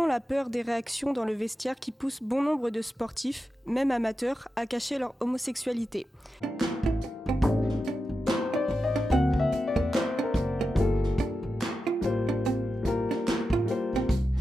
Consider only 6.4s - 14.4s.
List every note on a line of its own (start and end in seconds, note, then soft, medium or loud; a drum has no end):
6.40 6.56 E3 medium
6.40 6.56 G3 medium
6.40 6.56 A3 soft
6.40 6.57 D4 medium
6.40 7.44 A#4 medium
6.40 7.45 C5 medium
6.40 7.53 F5 loud
6.59 muted upright bass stroke soft
6.59 snare loud
6.59 clap medium
6.59 closed hi-hat medium
6.83 6.98 A1 medium
6.83 6.99 E4 medium
6.83 kick medium
7.01 muted hollow-body jazz guitar stroke soft
7.01 closed hi-hat medium
7.26 7.43 G1 medium
7.26 7.42 C4 medium
7.42 7.77 A1 medium
7.42 8.01 G3 medium
7.42 8.01 C4 soft
7.42 8.01 D#4 medium
7.42 kick loud
7.42 closed hi-hat medium
7.69 snare soft
7.84 8.06 D4 medium
7.84 closed hi-hat medium
8.09 8.23 G1 medium
8.26 8.55 C5 medium
8.26 snare loud
8.26 clap medium
8.26 closed hi-hat medium
8.54 8.66 D#4 medium
8.54 8.83 D5 medium
8.68 9.02 A1 medium
8.68 muted hollow-body jazz guitar stroke soft
8.68 open hi-hat soft
8.84 9.11 D#5 medium
8.94 9.08 D4 medium
8.94 snare soft
9.10 9.44 D2 loud
9.10 9.68 F#3 medium
9.10 9.68 A#3 soft
9.10 9.31 C4 medium
9.10 9.69 C4 medium
9.10 9.39 F#5 medium
9.10 closed hi-hat medium
9.34 kick medium
9.39 9.67 E5 medium
9.52 muted upright bass stroke soft
9.52 muted hollow-body jazz guitar stroke soft
9.52 closed hi-hat medium
9.67 9.73 D5 medium
9.76 9.90 E2 medium
9.76 9.90 A#3 medium
9.76 kick medium
9.93 10.22 C5 medium
9.93 snare loud
9.93 clap medium
9.93 closed hi-hat medium
10.19 10.32 D4 medium
10.23 10.61 A#4 medium
10.34 10.69 F#1 medium
10.34 muted hollow-body jazz guitar stroke soft
10.34 kick medium
10.34 closed hi-hat medium
10.61 10.74 A#3 medium
10.75 11.11 G1 medium
10.75 11.78 G3 medium
10.75 11.78 A#3 medium
10.75 11.79 F4 medium
10.75 kick loud
10.75 closed hi-hat medium
10.80 11.80 A4 medium
11.03 snare soft
11.18 11.39 D4 medium
11.18 kick medium
11.18 closed hi-hat medium
11.43 11.57 A1 medium
11.60 snare medium
11.60 clap medium
11.60 closed hi-hat medium
11.87 12.00 F4 medium
12.01 13.05 A1 medium
12.01 12.70 G3 medium
12.01 12.71 A#3 medium
12.01 12.71 F4 medium
12.01 muted hollow-body jazz guitar stroke soft
12.01 closed hi-hat medium
12.05 12.72 C5 medium
12.29 12.41 D4 medium
12.45 12.64 C4 medium
12.45 closed hi-hat medium
12.83 13.53 G3 medium
12.83 13.53 A#3 medium
12.83 13.54 F4 medium
12.83 kick medium
12.83 closed hi-hat medium
12.87 13.55 A#4 medium
12.87 muted hollow-body jazz guitar stroke soft
13.11 13.24 D4 medium
13.11 snare soft
13.26 muted upright bass stroke soft
13.26 snare loud
13.26 clap medium
13.26 closed hi-hat medium
13.50 13.65 A1 medium
13.50 13.66 F4 medium
13.50 kick medium
13.66 14.08 G3 medium
13.66 14.09 A#3 medium
13.66 14.10 F4 medium
13.66 closed hi-hat medium
13.70 14.11 C5 medium
13.70 muted hollow-body jazz guitar stroke soft
13.93 14.07 A#1 medium
13.93 14.08 C4 medium
13.93 snare soft
14.09 14.40 C2 medium
14.09 kick loud
14.09 closed hi-hat medium
14.36 snare soft